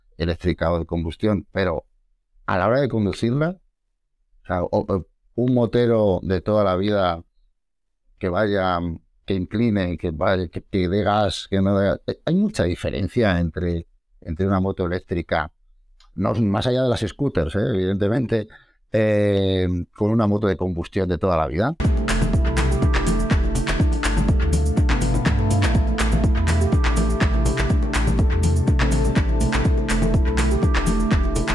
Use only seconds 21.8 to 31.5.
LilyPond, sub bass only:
\new Staff \with { instrumentName = "Sub bass" } { \clef bass \time 4/4 \key a \minor \tempo 4 = 123 r8 e,,8 r16 b,,8 r8 e,,8 r16 e,,8 r16 e,,16 | r8 g,,8 r16 d,8 r8 g,,8 r16 g,8. a,,16~ | a,,16 r16 a,,8 r16 e,8 r8 a,,8 r16 a,,8 r16 a,,16 | r8 a,,8 r16 e,8 r8 a,,8 r16 a,,8 r16 a,,16 |
r8 e,,8 r16 b,,8 r8 e,,8 r16 e,,8 r16 e,,16 | }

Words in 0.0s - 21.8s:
eléctrica o de combustión, pero a la hora de conducirla, un motero de toda la vida que vaya, que incline, que vaya, que, dé gas, que no dé, hay mucha diferencia entre, entre una moto eléctrica, no, más allá de las scooters, ¿eh? evidentemente, eh, con una moto de combustión de toda la vida.